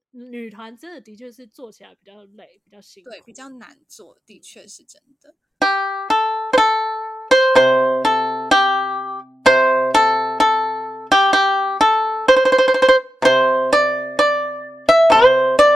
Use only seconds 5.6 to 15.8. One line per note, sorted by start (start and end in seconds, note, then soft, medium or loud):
5.62 6.08 G4 medium
6.10 6.49 A4 medium
6.53 6.57 C5 soft
6.58 7.27 A4 medium
7.31 7.54 C5 medium
7.55 9.45 C3 soft
7.55 8.01 C5 medium
8.05 8.49 A4 medium
8.51 9.19 G4 medium
9.46 12.27 C3 soft
9.46 9.90 C5 medium
9.94 10.37 A4 medium
10.40 11.06 A4 medium
11.12 11.32 G4 medium
11.33 11.76 G4 medium
11.81 12.25 A4 medium
12.28 12.35 C5 medium
12.36 12.43 C5 soft
12.45 12.51 C5 soft
12.52 12.57 C5 soft
12.58 12.65 C5 soft
12.68 12.73 C5 soft
12.74 12.81 C5 soft
12.82 12.87 C5 soft
12.88 12.95 C5 soft
13.22 15.09 C3 soft
13.22 13.69 C5 medium
13.73 14.16 D5 medium
14.19 14.85 D5 medium
14.89 15.10 E5 medium
15.10 15.75 C3 soft
15.10 15.55 C5 medium
15.59 15.75 D5 medium